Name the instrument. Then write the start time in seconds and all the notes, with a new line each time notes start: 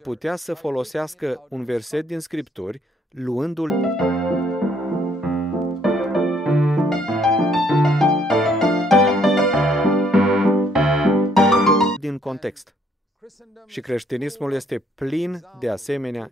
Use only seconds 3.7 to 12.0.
honky-tonk piano
Already playing: G3 F5
3.70 A#3 C4
3.83 E5
3.99 F2 A4 C5 F5
4.30 F3 A3 C4
4.62 C2
4.91 F3 A3 C4
5.23 F2
5.53 F3 A3 C4
5.84 C2 F4 A4 D5
5.99 C5
6.15 F3 A3 C4 F4 A4 D5
6.46 D3 F4
6.77 F3 A3 D4
6.92 F5
7.08 A2
7.24 G5
7.39 F3 A3 D4
7.53 A5
7.69 D3 F4
7.85 F5
8.01 F3 A3 D4 G5
8.30 A2 A4 D5 F5
8.46 E5
8.61 F3 A3 D4 F5
8.91 G2 B3 B4 D5 G5
9.07 F5
9.23 G3 B3 D4 D5
9.37 B4 D5 F5
9.53 D2
9.84 G3 B3 D4
10.14 G2 B3
10.45 G3 B3 D4
10.75 D2
11.05 G3 B3 D4
11.37 G2 A#3 D5 G5 A#5
11.52 D6
11.66 G3 A#3 D4 C6
11.81 A#5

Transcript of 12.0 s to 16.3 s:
din context. Și creștinismul este plin de asemenea